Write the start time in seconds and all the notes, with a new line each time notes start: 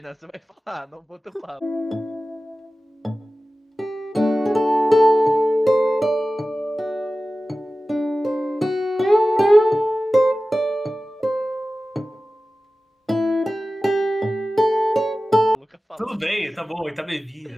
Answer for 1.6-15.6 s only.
Already playing: C#4 E4
1.91 A2
3.05 A2
3.79 G4
4.15 D3 A3 D4 F#4
4.45 G#4
4.55 A4
4.91 A4
5.26 D3
5.67 C5
6.02 D5
6.39 D3
6.78 F#4
7.50 D3
7.89 D4
8.25 C5
8.61 D3 F#4
8.99 A4
9.39 G#4
9.59 A4
9.72 D3
10.14 C5
10.52 D5
10.85 D3
11.23 C5
11.96 D3
13.09 A2 E4
13.46 G4
13.84 G4
14.22 A2
14.58 A4
14.96 C#5
15.32 A2 A4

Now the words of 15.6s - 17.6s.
Luca fala. Tudo bem, tá bom, Itabebi.